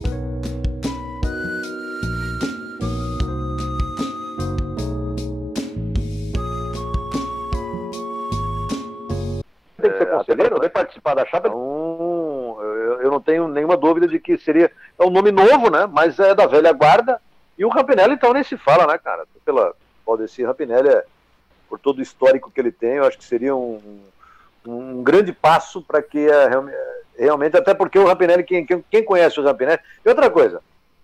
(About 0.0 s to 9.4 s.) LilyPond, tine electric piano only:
\new Staff \with { instrumentName = "Tine electric piano" } { \time 4/4 \key ces \lydian \tempo 4 = 76 <b dis' ais' b' cis''>4 r8 <b dis' ais' dis''>4. r8 <b dis' ais' cis''>8 | <bes ees' ges' bes' c''>4 r8 <bes ees' ges' c''>8 <a dis' gis' cis''>4. r8 | <bes f' aes' des''>4 r8 <bes f' aes' des''>4. r8 <bes f' aes' des''>8 | }